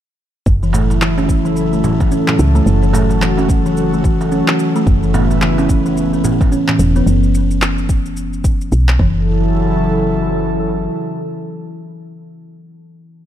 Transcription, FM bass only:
0.46 2.22 F#1 loud
2.39 2.61 C#2 loud
2.66 4.42 F#1 loud
4.87 6.62 F#1 medium
6.79 7.02 E1 loud
7.06 8.71 F#1 medium
8.72 8.99 B1 medium
8.99 10.88 F#1 loud

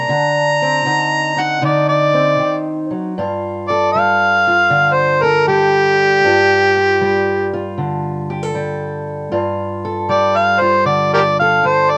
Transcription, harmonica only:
0.00 1.42 A#5 loud
1.41 1.64 F#5 medium
1.65 1.88 D5 medium
1.89 2.63 D5 loud
3.68 3.92 D5 medium
3.92 4.95 F5 medium
4.93 5.24 C5 medium
5.22 5.47 A#4 medium
5.48 7.75 G4 loud
10.11 10.38 D5 loud
10.36 10.62 F5 medium
10.60 10.85 C5 medium
10.86 11.11 D5 medium
11.14 11.22 G4 medium
11.14 11.20 A#4 medium
11.14 11.38 D5 medium
11.40 11.68 F5 medium
11.67 11.91 C5 medium
11.90 11.97 D5 medium

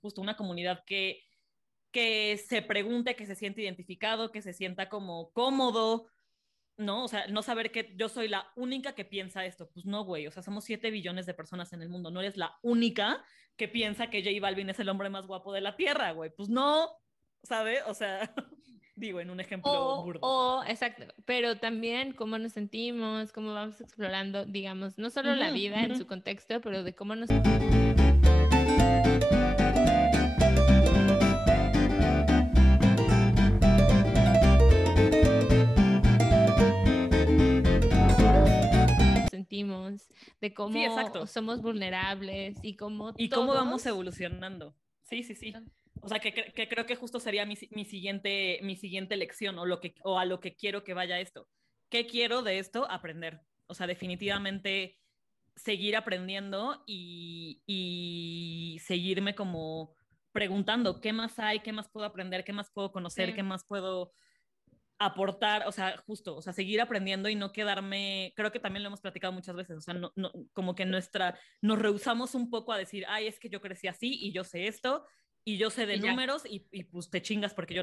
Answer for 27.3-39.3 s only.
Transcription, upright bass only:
27.30 27.58 A1 medium
27.68 27.92 A#1 medium
27.96 28.19 C#2 medium
28.23 28.66 D2 medium
28.77 29.20 A1 medium
29.31 29.74 G1 medium
29.84 30.28 D2 medium
30.38 30.81 C2 medium
30.92 31.35 G1 medium
31.46 31.89 G1 medium
31.99 32.43 D2 medium
32.53 32.80 C2 medium
32.80 33.07 A1 medium
33.07 33.33 A#1 medium
33.33 33.60 G1 medium
33.61 33.88 E1 medium
33.88 34.14 A1 medium
34.14 34.41 A#1 medium
34.41 34.68 C2 medium
34.69 34.95 F2 medium
34.95 35.10 G2 medium
35.11 muted upright bass stroke soft
35.22 35.49 A2 medium
35.49 35.76 A#2 medium
35.76 36.02 C3 medium
36.03 36.29 A#2 medium
36.30 36.56 A2 medium
36.57 36.83 G2 medium
36.84 37.10 F2 medium
37.11 37.37 D#2 medium
37.38 37.64 C2 medium
37.64 37.91 F1 medium
37.91 38.17 F#1 medium
38.18 38.44 G#1 medium
38.45 38.70 A1 medium
38.71 38.97 B1 medium
38.97 39.12 C2 medium
39.14 muted upright bass stroke soft
39.24 39.28 E2 medium

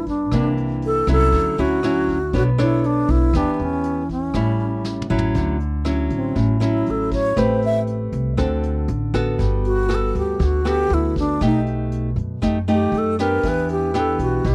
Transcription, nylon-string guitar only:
0.00 0.29 G2 medium
0.33 1.31 C3 soft
0.33 1.04 E3 medium
0.33 1.04 A#3 medium
0.33 1.04 D4 medium
1.08 1.57 F#3 medium
1.08 1.58 C#4 medium
1.08 1.58 E4 medium
1.34 2.31 D3 medium
1.58 1.79 F#3 medium
1.58 1.79 C#4 medium
1.58 1.79 E4 medium
1.83 2.17 F#3 medium
1.83 2.17 C#4 medium
1.83 2.17 E4 medium
2.34 3.32 B3 medium
2.34 2.48 D4 medium
2.34 2.49 A4 medium
2.34 2.49 C#5 medium
2.58 3.30 D4 medium
2.58 3.30 A4 medium
2.58 3.30 C#5 medium
3.34 4.33 E3 soft
3.34 4.02 B3 medium
3.34 4.03 G4 medium
4.34 5.33 A2 medium
4.34 5.06 G3 medium
4.34 5.07 C#4 medium
4.34 5.07 E4 medium
5.10 5.57 F#3 medium
5.10 5.57 C#4 medium
5.10 5.57 E4 medium
5.34 6.33 D3 medium
5.85 6.57 F#3 medium
5.85 6.57 C#4 medium
5.85 6.58 E4 medium
6.35 7.34 A2 medium
6.60 7.33 F#3 medium
6.60 7.33 C#4 medium
6.60 7.33 E4 medium
7.36 8.35 A3 soft
7.36 8.34 C4 medium
7.36 8.34 G4 medium
7.36 8.34 B4 medium
8.37 9.36 D3 medium
8.37 8.88 C4 medium
8.37 8.88 F#4 medium
8.37 8.88 A4 medium
9.14 9.86 B3 medium
9.14 9.86 F#4 medium
9.14 9.86 A4 medium
9.38 10.37 G3 medium
9.89 10.61 B3 medium
9.89 10.61 F#4 medium
9.89 10.61 A4 medium
10.39 11.38 D3 medium
10.65 11.37 B3 medium
10.65 11.37 F#4 medium
10.65 11.37 A4 medium
11.41 12.40 B2 soft
11.41 12.09 A3 medium
11.41 12.09 D#4 medium
11.41 12.10 G4 medium
12.42 12.57 A3 medium
12.42 12.57 D#4 medium
12.42 12.57 G4 medium
12.68 13.14 A3 medium
12.68 13.15 D#4 medium
12.68 13.15 G4 medium
13.19 13.91 B3 medium
13.19 13.91 D4 medium
13.19 13.91 G4 medium
13.44 14.42 E3 medium
13.94 14.44 B3 medium
13.94 14.45 D4 medium
13.94 14.45 G4 medium
14.45 14.55 B2 medium

